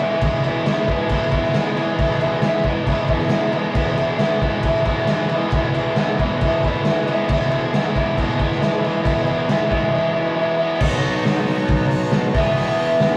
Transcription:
Already playing: E2
0.00 G#3 B3 E4, crash
0.04 E3
0.21 E2 B2 E3, kick, crash
0.26 G#3 B3 E4
0.44 G#3 B3 E4, crash
0.48 E3
0.66 E3 G#3, snare, crash
0.70 B3 E4
0.88 B2 E3 G#3 B3 E4, kick, crash
0.93 E2
1.09 E3 G#3 B3, kick, crash
1.15 E4
1.31 B2 E3 G#3 B3 E4, kick, crash
1.36 E2
1.43 snare
1.54 E3 G#3 B3, snare, crash
1.58 E4
1.77 G#3 B3 E4, crash
1.82 E3
1.99 E2 B2 E3 G#3 B3, kick, crash
2.03 E4
2.10 snare
2.21 G#3 B3 E4, crash
2.26 E3
2.42 E3 G#3, snare, crash
2.46 B3 E4
2.63 E4, kick, crash
2.68 E2 B2 E3 G#3 B3
2.87 E3 G#3, kick, crash
2.92 B3 E4
3.08 G#3 B3 E4, kick, crash
3.12 E2 B2 E3
3.19 snare
3.29 E3, snare, crash
3.33 G#3 B3 E4
3.52 G#3 B3 E4, crash
3.57 E3
3.73 E2 B2 E3 G#3 B3 E4, kick, crash
3.97 G#3 B3 E4, crash
4.01 E3
4.18 E3 G#3 B3, snare, crash
4.22 E4
4.42 G#3 B3 E4, kick, crash
4.46 E2 B2 E3
4.63 E3 G#3 B3, kick, crash
4.68 E4
4.85 E3 G#3 B3 E4, kick, crash
4.90 E2 B2
5.07 E3 G#3 B3, snare, crash
5.12 E4
5.29 E4, crash
5.34 E3 G#3 B3
5.51 E2 B2, kick, crash
5.55 E3 G#3 B3 E4
5.74 B3 E4, crash
5.79 E3 G#3
5.96 E3 G#3, snare, crash
6.01 B3 E4
6.19 E3 G#3 B3 E4, kick, crash
6.24 E2 B2
6.41 E3 G#3, kick, crash
6.46 B3 E4
6.64 E3 G#3 B3 E4, kick, crash
6.69 E2 B2
6.85 E3 G#3 B3, snare, crash
6.90 E4
7.08 B3 E4, crash
7.13 E3 G#3
7.29 E2 B2 E3, kick, crash
7.33 G#3 B3 E4
7.41 snare
7.51 G#3 B3 E4, crash
7.56 E3
7.74 E3 G#3 B3, snare, crash
7.80 E4
7.96 B2 E3 G#3 B3 E4, kick, crash
8.00 E2
8.17 E3 G#3 B3, kick, crash
8.23 E4
8.38 E3 G#3 B3 E4, kick, crash
8.42 E2 B2
8.52 snare
8.59 E3 G#3 B3, snare
8.63 E4, crash
8.79 G#3 B3 E4
8.84 E3, crash
9.00 E2 B2 E3 G#3 B3
9.05 E4, kick, crash
9.24 G#3 B3 E4, crash
9.29 E3
9.47 E3 G#3 B3, snare, crash
9.52 E4
9.69 B2 E3 G#3 B3 E4, kick, crash
9.74 E2
9.92 E3 G#3 B3
9.96 E4
10.13 E2 B2 E3 G#3 B3 E4
10.36 E3 G#3
10.40 B3 E4
10.58 G#3 B3 E4
10.62 E3
10.79 B2 F#3 B3 D#4, kick, crash
10.83 F#4
11.03 open hi-hat
11.25 snare, open hi-hat
11.37 snare
11.48 open hi-hat
11.68 kick, open hi-hat
11.91 open hi-hat
12.12 snare, open hi-hat
12.34 E2 B2 E3 B3 E4, kick, open hi-hat
12.38 G#4
12.57 open hi-hat
12.79 open hi-hat
13.00 snare, open hi-hat

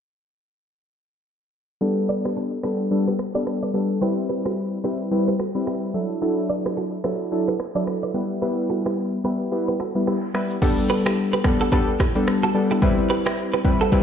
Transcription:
1.81 G3 B3 D4 A4, shaker
1.97 shaker
2.09 B4 D5, shaker
2.25 G4 B4, finger snap, cross-stick
2.37 D4 A4
2.63 G3 B3 D4 G4 A4 B4, finger snap, cross-stick
2.81 shaker
2.91 G3 B3 D4 A4, shaker
3.06 G4 B4, shaker
3.19 finger snap, cross-stick
3.34 G3 B3 D4 A4 B4 D5, shaker
3.47 finger snap, cross-stick
3.63 B4 D5
3.74 G3 B3 D4 G4 A4 B4
3.90 shaker
4.01 G3 C4 E4 G4 B4 C5
4.17 shaker
4.29 G4 B4
4.44 F#4 A4, finger snap, cross-stick, shaker
4.57 shaker
4.73 shaker
4.84 G3 C4 E4 G4 B4
5.01 shaker
5.11 G3 C4 E4 B4, shaker
5.27 G4 B4, shaker
5.39 F#4 A4, finger snap, cross-stick
5.55 G3 C4 E4 B4, shaker
5.67 E4 G4, finger snap, cross-stick
5.82 shaker
5.94 F#3 D4 E4 A4
6.10 shaker
6.21 F#3 D4 E4 A4, shaker
6.38 shaker
6.49 B4 D5, shaker
6.64 G4 B4, finger snap, cross-stick, shaker
6.77 F#4 A4, shaker
6.93 shaker
7.04 F#3 D4 E4 G4 A4 B4, finger snap, cross-stick
7.21 shaker
7.31 F#3 D4 E4 A4
7.47 G4 B4, shaker
7.60 finger snap, cross-stick
7.75 F#3 D4 E4 A4 B4 D5, shaker
7.87 finger snap, cross-stick
8.03 B4 D5
8.14 G3 B3 E4 G4 B4, shaker
8.30 shaker
8.42 G3 B3 E4 G4 B4, shaker
8.58 shaker
8.70 F#4 A4
8.84 E4 G4, finger snap, cross-stick, shaker
8.97 shaker
9.13 shaker
9.24 G3 B3 E4 G4 B4
9.42 shaker
9.52 G3 B3 E4 B4, shaker
9.68 G4 B4
9.80 F#4 A4, finger snap, cross-stick
9.95 G3 B3 E4 B4, shaker
10.07 E4 G4, finger snap, cross-stick
10.23 shaker
10.34 G3 B3 E4 B4, finger snap, cross-stick, shaker
10.50 shaker
10.62 G3 B3 D4 A4, kick, crash, shaker
10.78 shaker
10.90 G4 B4, shaker
11.04 E4 G4, finger snap, cross-stick, shaker
11.17 shaker
11.33 G4 B4, shaker
11.43 G3 B3 D4 A4, finger snap, kick, cross-stick, shaker
11.61 F#4 A4, shaker
11.72 G3 B3 D4 G4 A4 B4, kick, shaker
11.87 shaker
11.99 E4 G4, finger snap, kick, cross-stick, shaker
12.15 G3 B3 D4 A4, shaker
12.27 finger snap, cross-stick, shaker
12.43 F#4 A4, shaker
12.54 G3 B3 D4 A4, shaker
12.70 E4 G4, shaker
12.82 G3 C4 E4 B4, kick, shaker
12.98 shaker
13.10 G4 B4, shaker
13.25 E4 G4, finger snap, cross-stick, shaker
13.37 shaker
13.54 G4 B4, shaker
13.64 G3 C4 E4 B4, kick, shaker
13.81 F#4 A4, shaker
13.92 G3 C4 E4 G4 B4, kick, shaker

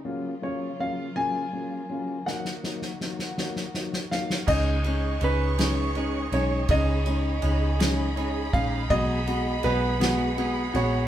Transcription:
Already playing: C#3
0.05 C#3 F#3 A#3 F4
0.42 C#3 F#3 A#3 F4 C#5
0.79 C#3 F#3 A#3 F4 F5
1.16 C#3 F#3 A#3 F4 G#5
1.53 C#3 F#3 A#3 F4
1.89 C#3 F#3 A#3 F4
2.26 D#2 D#3 F#3 A#3 D#4 F#4 F#5, snare
2.45 snare
2.63 F#3 A#3 D#4, snare
2.82 snare
3.00 F#3 A#3 D#4, snare
3.19 snare
3.37 F#3 A#3 D#4, snare
3.56 snare
3.74 F#3 A#3 D#4, snare
3.93 snare
4.11 F#3 A#3 D#4 F5, snare
4.30 snare
4.47 C#2 C#3 G#3 C#4 D#4 G#4 C#5 D#5 C#6, kick, crash
4.84 G#3 C#4 D#4 G#4, ride
5.21 C#2 G#3 C#4 D#4 G#4 B4, ride
5.58 C#3 G#3 C#4 D#4 G#4, snare, ride
5.95 G#3 C#4 D#4 G#4, ride
6.32 B1 G#3 C#4 D#4 G#4 C#5, ride
6.69 C#2 C#3 G#3 C#4 D#4 G#4 D#5 B5, kick, ride
7.06 G#3 C#4 D#4 G#4, ride
7.42 C#2 G#3 C#4 D#4 G#4, ride
7.79 C#3 G#3 C#4 D#4 G#4, snare, ride
8.16 G#3 C#4 D#4 G#4, ride
8.53 A#1 G#3 C#4 D#4 G#4 F5, kick, ride
8.90 B1 B2 D#3 F#3 G#3 B3 D#4 F#4 G#4 D#5 F#5, kick, ride
9.27 F#3 G#3 B3 D#4 F#4 G#4, ride
9.63 B1 F#3 G#3 B3 D#4 F#4 G#4 B4, ride
10.00 B2 D#3 F#3 G#3 B3 D#4 F#4 G#4, snare, ride
10.37 F#3 G#3 B3 D#4 F#4 G#4, ride
10.73 A#1 F#3 G#3 B3 D#4 F#4 G#4 C#5, ride

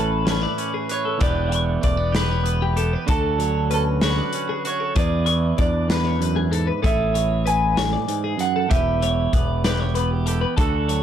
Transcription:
Already playing: A1 A2 E3 C#4 E4 A4 B4
0.25 C#4 B4 C#5, snare, closed hi-hat
0.42 E4 D5
0.58 C#4, closed hi-hat
0.74 G#4
0.89 B4 C#5, closed hi-hat
1.05 A4
1.18 E1 E2 E3 B3 D4 G4 D5, kick, closed hi-hat
1.22 B4
1.49 E3 C#6, closed hi-hat
1.81 E1 A3 D5, kick, closed hi-hat
1.97 B3
2.12 G4 B4, snare, closed hi-hat
2.31 C#5
2.43 B3 B4, closed hi-hat
2.62 G4
2.76 G4 A4, closed hi-hat
2.93 B4
3.07 D2 D3 F#4 A4, kick, closed hi-hat
3.38 F#3 C#5, closed hi-hat
3.71 C#4 A4 B4, closed hi-hat
4.01 F#4 C#5, snare, closed hi-hat
4.06 B4
4.18 D5
4.33 C#4, closed hi-hat
4.49 G#4
4.65 F#4 C#5, closed hi-hat
4.80 A4
4.95 E2 G#4 B4 D5, kick, closed hi-hat
5.26 E3 C#6, closed hi-hat
5.58 E2 D4 D5, kick, closed hi-hat
5.89 E2 B4, snare, closed hi-hat
6.05 C#5
6.19 F#2 B4, closed hi-hat
6.36 G#4
6.50 G#2 A4, closed hi-hat
6.67 B4
6.82 A1 A2 G#4 A4 E5, kick, closed hi-hat
7.14 E3 C#5, closed hi-hat
7.46 B4 G#5, closed hi-hat
7.77 A2 C#5, snare, closed hi-hat
7.93 D5
8.08 G#2, closed hi-hat
8.24 G#4
8.38 F#2 F#5, closed hi-hat
8.56 A4
8.69 E1 E2 G4 B4 E5, kick, closed hi-hat
9.01 E3 C#5, closed hi-hat
9.33 E1 B3 D5, kick, closed hi-hat
9.64 G4 B4, snare, closed hi-hat
9.80 C#5
9.95 B3 B4, closed hi-hat
10.11 G4
10.26 G4 A4, closed hi-hat
10.41 B4
10.57 D2 D3 F#4 A4, kick, closed hi-hat
10.88 F#3 C#5, closed hi-hat

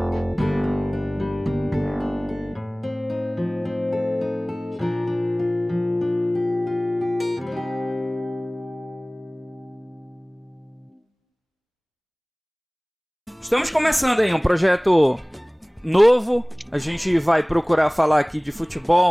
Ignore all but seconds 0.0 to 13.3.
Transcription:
Already playing: F1 F3 C4 F4 A4
0.12 A4
0.38 G1 G2 G3 A#3 D4 A4
0.64 A#3
0.93 D4
1.20 G3
1.46 G1 A#3
1.72 G1 A4
2.00 D4
2.29 A4
2.55 A2
2.83 C4
3.10 D#4
3.37 F3
3.65 C4
3.92 A4
4.21 D#4
4.49 A4
4.79 A#2 F3 D4 F4 A#4
5.07 D4
5.39 F4
5.69 F3
6.01 D4
6.35 G4
6.67 F4
7.01 G4
7.20 A#4
7.37 C3
7.41 G3
7.46 C4
7.52 D#4
7.56 G4

